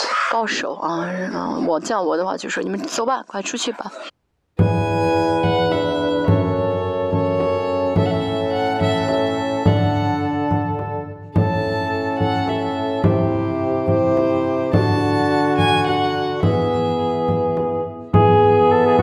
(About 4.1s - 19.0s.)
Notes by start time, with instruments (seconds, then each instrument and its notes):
4.59 bassoon E2, trombone E4, cor anglais B4, violin G#5, frame drum
5.43 violin F#5, frame drum
5.71 trombone D4, violin E5, frame drum
6.28 bassoon F#2, trombone C#4, cor anglais A4, violin C#5, frame drum
7.12 trombone C#4, cor anglais A4, violin C#5, frame drum
7.40 frame drum
7.96 bassoon A2, trombone C#4, cor anglais A4, violin E5, frame drum
8.06 violin F#5
8.10 violin E5
8.53 violin F#5
8.81 trombone C#4, cor anglais A4, violin E5, frame drum
9.08 violin E5, frame drum
9.65 bassoon D3, trombone D4, cor anglais A4, violin F#5, frame drum
10.51 frame drum
10.79 frame drum
11.35 bassoon A2, trombone C#4, cor anglais A4, violin A5, frame drum
12.19 bassoon A2, violin F#5, frame drum
12.48 violin E5, frame drum
13.04 bassoon C3, trombone E4, cor anglais G4, violin C5, frame drum
13.88 trombone E4, cor anglais G4, violin C5, frame drum
14.17 frame drum
14.73 bassoon D3, trombone D4, cor anglais F#4, violin A5, frame drum
15.58 violin G#5, frame drum
15.87 violin F#5, frame drum
16.43 bassoon E3, trombone B3, cor anglais G#4, violin E5, frame drum
17.28 frame drum
17.57 frame drum
18.13 bassoon E3, trombone B3, cor anglais G#4, violin E5, frame drum
18.71 cor anglais A4
18.86 cor anglais G#4
18.99 cor anglais F#4, frame drum